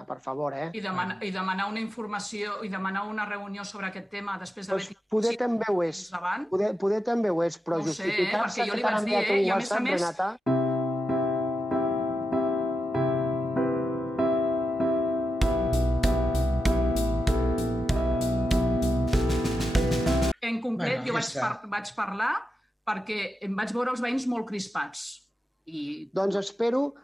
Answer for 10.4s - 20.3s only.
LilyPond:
<<
  \new Staff \with { instrumentName = "Grand piano" } { \time 4/4 \key c \major \tempo 4 = 97 <c' e' g' e''>4 <c' e' g' e''>4 <c' e' g' e''>4 <c' e' g' e''>4 | <c' e' g' e''>4 <c' e' g' b'>4 <c' e' g' e''>4 <c' e' g' e''>4 | <b e' g' e''>4 <b e' g' e''>4 <b e' g' e''>4 <b e' g' a'>4 | <b e' g' ees'' e''>4 <b e' g' e''>4 <b e' g' a'>4 <b e' g' b'>8 <c' e' g' e''>8 | }
  \new Staff \with { instrumentName = "Grand piano" } { \clef bass \time 4/4 \key c \major c4. r2 r8 | c4. r2 r8 | b,4. r2 r8 | b,4. r2 r8 | }
  \new Staff \with { instrumentName = "Analog synth bass" } { \clef bass \time 4/4 \key c \major r1 | r1 | b,,8 b,,8 b,,8 c,8 b,,8 a,,8 b,,8 bes,,8 | b,,8 b,,8 b,,8 c,8 b,,8 a,,8 b,,8 c,8 | }
  \new DrumStaff \with { instrumentName = "Drums" } \drummode { \time 4/4 r4 r4 r4 r4 | r4 r4 r4 r4 | <hh bd>8 hh8 <hh bd>8 hh8 <hh bd>8 hh8 <hh bd>8 hh8 | <hh bd>8 hh8 <hh bd>8 hh8 <bd sn>16 sn16 sn16 sn16 <bd sn>16 sn16 sn16 sn16 | }
>>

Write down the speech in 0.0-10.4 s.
per favor, eh? I, demana, i demanar una informació i demanar una reunió sobre aquest tema després d'haver Pues poder també ho és. Poder, poder també ho és, però no sé, eh, justificar-se perquè jo li vaig dir, eh? I a més a més, Renata...